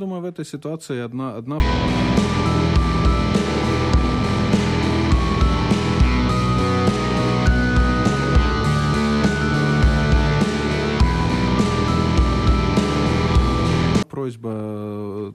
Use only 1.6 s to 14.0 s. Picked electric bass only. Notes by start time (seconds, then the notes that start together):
Already playing: E1
1.86 B1
2.15 E1
2.45 E1
2.75 E1
3.33 D2
3.64 E1
3.93 E1
4.22 E1
4.51 E1
4.81 E1
5.12 E1
5.41 E1
5.71 E1
6.00 B1
6.29 B1
6.59 F#2
6.87 B1
7.19 B1
7.47 B1
8.06 C#2
8.35 D2
8.65 D2
8.94 D2
9.22 D2
9.53 D2
9.83 D2
10.12 D2
10.41 D2
11.00 E1
11.30 B1
11.59 E1
11.89 E1
12.17 E1
12.77 D2
13.06 E1
13.35 E1
13.64 E1
13.95 E1